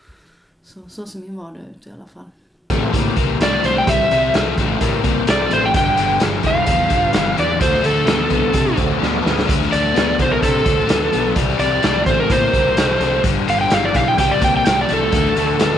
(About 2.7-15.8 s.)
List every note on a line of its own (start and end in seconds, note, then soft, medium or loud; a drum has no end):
2.70 2.88 A1 medium
2.70 2.91 C3 medium
2.70 2.91 A3 medium
2.70 5.70 C4 medium
2.70 5.70 E4 medium
2.70 5.70 G4 medium
2.70 5.70 C5 medium
2.70 kick medium
2.70 closed hi-hat medium
2.93 3.11 A2 medium
2.93 3.14 C3 medium
2.93 3.14 A#3 medium
2.93 kick medium
2.93 closed hi-hat medium
3.16 3.35 C2 medium
3.16 3.37 C3 medium
3.16 3.38 A#3 medium
3.16 kick medium
3.16 closed hi-hat medium
3.39 3.57 C2 medium
3.39 3.62 C3 medium
3.39 3.62 A3 medium
3.39 snare loud
3.39 closed hi-hat medium
3.43 3.64 D5 medium
3.63 3.81 C2 medium
3.63 3.85 C3 medium
3.63 3.85 A3 medium
3.63 3.76 C5 medium
3.63 closed hi-hat medium
3.78 3.88 G5 medium
3.87 4.05 C2 medium
3.87 4.08 C3 medium
3.87 4.08 G3 medium
3.87 4.33 E5 medium
3.87 kick loud
3.87 closed hi-hat medium
4.11 4.29 C2 medium
4.11 4.32 C3 medium
4.11 4.32 G3 medium
4.11 closed hi-hat medium
4.34 4.52 C2 medium
4.34 4.55 C3 medium
4.34 4.56 A3 medium
4.34 snare loud
4.34 closed hi-hat medium
4.58 4.75 A1 medium
4.58 4.79 C3 medium
4.58 4.79 A3 medium
4.58 kick medium
4.58 closed hi-hat medium
4.81 4.99 A2 medium
4.81 5.02 C3 medium
4.81 5.02 A#3 medium
4.81 kick medium
4.81 closed hi-hat medium
5.04 5.22 C2 medium
5.04 5.25 C3 medium
5.04 5.25 A#3 medium
5.04 kick medium
5.04 closed hi-hat medium
5.27 5.47 C2 medium
5.27 5.48 C3 medium
5.27 5.48 A3 medium
5.27 5.51 D5 medium
5.27 snare loud
5.27 closed hi-hat medium
5.51 5.70 A1 medium
5.51 5.72 C3 medium
5.51 5.72 A3 medium
5.51 5.63 C5 medium
5.51 closed hi-hat medium
5.65 5.75 G5 medium
5.74 5.92 G1 medium
5.74 5.95 G2 medium
5.74 5.95 D3 medium
5.74 7.60 B3 medium
5.74 7.60 D4 medium
5.74 7.61 G4 medium
5.74 7.60 B4 medium
5.74 6.21 G5 medium
5.74 kick loud
5.74 closed hi-hat medium
5.96 6.16 G1 medium
5.96 6.18 G2 medium
5.96 6.18 D3 medium
5.96 closed hi-hat medium
6.20 6.40 G1 medium
6.20 6.41 G2 medium
6.20 6.42 E3 medium
6.20 snare loud
6.20 closed hi-hat medium
6.43 6.62 E1 medium
6.43 6.65 G2 medium
6.43 6.65 E3 medium
6.43 7.36 F5 loud
6.43 kick medium
6.43 closed hi-hat medium
6.66 6.86 E2 medium
6.66 6.87 G2 medium
6.66 6.88 F3 medium
6.66 kick medium
6.66 closed hi-hat medium
6.89 7.09 G1 medium
6.89 7.11 G2 medium
6.89 7.11 F3 medium
6.89 kick medium
6.89 closed hi-hat medium
7.13 7.33 G1 medium
7.13 7.35 G2 medium
7.13 7.35 E3 medium
7.13 snare loud
7.13 closed hi-hat medium
7.36 7.56 E2 medium
7.36 7.58 G2 medium
7.36 7.58 E3 medium
7.36 7.61 D5 medium
7.36 closed hi-hat medium
7.60 7.79 D2 medium
7.60 7.81 D3 medium
7.60 7.82 A3 medium
7.60 11.33 A3 medium
7.60 11.33 D4 medium
7.60 11.33 F#4 medium
7.60 11.33 A4 medium
7.60 7.84 C5 medium
7.60 kick loud
7.60 closed hi-hat medium
7.74 snare soft
7.82 8.02 D2 medium
7.82 8.04 D3 medium
7.82 8.05 A3 medium
7.82 8.76 A4 medium
7.82 closed hi-hat medium
8.06 8.25 D2 medium
8.06 8.28 D3 medium
8.06 8.29 B3 medium
8.06 snare loud
8.06 closed hi-hat medium
8.30 8.49 C2 medium
8.30 8.51 D3 medium
8.30 8.52 B3 medium
8.30 kick medium
8.30 closed hi-hat medium
8.52 8.72 C3 medium
8.52 8.75 D3 medium
8.52 8.75 C4 medium
8.52 kick medium
8.52 closed hi-hat medium
8.76 8.97 D2 medium
8.76 8.97 D3 medium
8.76 8.98 C4 medium
8.76 kick medium
8.76 closed hi-hat medium
8.98 9.20 D2 medium
8.98 9.21 D3 medium
8.98 9.21 B3 medium
9.03 snare medium
9.22 9.44 D2 medium
9.22 9.45 D3 medium
9.22 9.45 B3 medium
9.26 snare medium
9.39 snare medium
9.46 9.67 D2 medium
9.46 9.69 D3 medium
9.46 9.69 A3 medium
9.46 kick loud
9.46 closed hi-hat medium
9.63 snare soft
9.70 9.91 D2 medium
9.70 9.92 D3 medium
9.70 9.93 A3 medium
9.70 10.18 D5 loud
9.70 closed hi-hat medium
9.94 10.14 D2 medium
9.94 10.16 D3 medium
9.94 10.16 B3 medium
9.94 snare loud
9.94 closed hi-hat medium
10.19 10.37 C2 medium
10.19 10.40 D3 medium
10.19 10.40 B3 medium
10.19 10.32 C5 medium
10.19 kick medium
10.19 closed hi-hat medium
10.32 10.43 A#4 medium
10.42 10.61 C3 medium
10.42 10.63 D3 medium
10.42 10.63 C4 medium
10.42 11.34 A4 medium
10.42 kick medium
10.42 closed hi-hat medium
10.65 10.84 D2 medium
10.65 10.86 D3 medium
10.65 10.87 C4 medium
10.65 kick medium
10.65 closed hi-hat medium
10.87 11.08 D2 medium
10.87 11.09 D3 medium
10.87 11.10 B3 medium
10.87 snare loud
10.87 closed hi-hat medium
11.12 11.32 B1 medium
11.12 11.34 D3 medium
11.12 11.34 B3 medium
11.12 closed hi-hat medium
11.36 11.55 C2 medium
11.36 11.57 C3 medium
11.36 11.57 G3 medium
11.36 13.22 G3 medium
11.36 13.22 C4 medium
11.36 13.23 E4 medium
11.36 13.22 G4 medium
11.36 kick loud
11.36 closed hi-hat medium
11.49 snare soft
11.58 11.78 C2 medium
11.58 11.80 C3 medium
11.58 11.80 G3 medium
11.58 12.05 D5 medium
11.58 closed hi-hat medium
11.82 12.02 C2 medium
11.82 12.04 C3 medium
11.82 12.04 A3 medium
11.82 snare loud
11.82 closed hi-hat medium
12.06 12.25 A1 medium
12.06 12.28 C3 medium
12.06 12.28 A3 medium
12.06 12.18 C5 medium
12.06 kick medium
12.06 closed hi-hat medium
12.20 12.31 A#4 medium
12.30 12.48 A2 medium
12.30 12.52 C3 medium
12.30 12.51 A#3 medium
12.30 13.22 C5 loud
12.30 kick medium
12.30 closed hi-hat medium
12.53 12.72 C2 medium
12.53 12.74 C3 medium
12.53 12.75 A#3 medium
12.53 kick medium
12.53 closed hi-hat medium
12.77 12.95 C2 medium
12.77 12.98 C3 medium
12.77 12.98 A3 medium
12.77 snare loud
12.77 closed hi-hat medium
12.99 13.18 C2 medium
12.99 13.21 C3 medium
12.99 13.21 A3 medium
12.99 closed hi-hat medium
13.23 13.42 G1 medium
13.23 13.45 G2 medium
13.23 13.45 D3 medium
13.23 14.17 G3 medium
13.23 14.17 B3 medium
13.23 14.16 D4 medium
13.23 14.16 G4 medium
13.23 kick loud
13.23 closed hi-hat medium
13.47 13.66 G1 medium
13.47 13.68 G2 medium
13.47 13.68 D3 medium
13.47 13.60 F5 medium
13.47 closed hi-hat medium
13.61 13.71 G5 medium
13.70 13.90 G1 medium
13.70 13.92 G2 medium
13.70 13.92 E3 medium
13.70 13.84 F5 medium
13.70 snare loud
13.70 closed hi-hat medium
13.85 13.95 D5 medium
13.94 14.13 B1 medium
13.94 14.15 G2 medium
13.94 14.15 E3 medium
13.94 14.07 F5 medium
13.94 kick medium
13.94 closed hi-hat medium
14.08 14.18 G5 medium
14.17 14.36 C2 medium
14.17 14.39 C3 medium
14.17 14.40 G3 medium
14.17 14.33 G#3 medium
14.17 14.33 C#4 medium
14.17 14.33 F4 medium
14.17 14.33 G#4 medium
14.17 14.30 G5 medium
14.17 kick medium
14.17 closed hi-hat medium
14.31 15.10 G3 medium
14.31 15.11 C4 medium
14.31 15.11 E4 medium
14.31 15.11 G4 medium
14.31 14.42 D5 medium
14.41 14.60 C2 medium
14.41 14.62 C3 medium
14.41 14.62 A#3 medium
14.41 14.54 G5 medium
14.41 kick medium
14.41 closed hi-hat medium
14.57 14.66 G5 medium
14.65 14.84 C2 medium
14.65 14.86 C3 medium
14.65 14.86 A3 medium
14.65 14.77 G5 medium
14.65 snare loud
14.65 closed hi-hat medium
14.81 14.90 D5 medium
14.89 15.08 C2 medium
14.89 15.10 C3 medium
14.89 15.10 A3 medium
14.89 closed hi-hat medium
14.93 15.78 A4 medium
15.11 15.31 D2 medium
15.11 15.33 D3 medium
15.11 15.33 A3 medium
15.11 15.29 A#3 medium
15.11 15.29 D#4 medium
15.11 15.29 G4 medium
15.11 15.29 A#4 medium
15.11 kick loud
15.11 closed hi-hat medium
15.28 15.78 A3 medium
15.28 15.78 D4 medium
15.28 15.78 F#4 medium
15.28 15.78 A4 medium
15.36 15.55 D2 medium
15.36 15.57 D3 medium
15.36 15.57 A3 medium
15.36 closed hi-hat medium
15.59 15.77 D2 medium
15.59 15.78 D3 medium
15.59 15.78 B3 medium
15.59 snare loud
15.59 closed hi-hat medium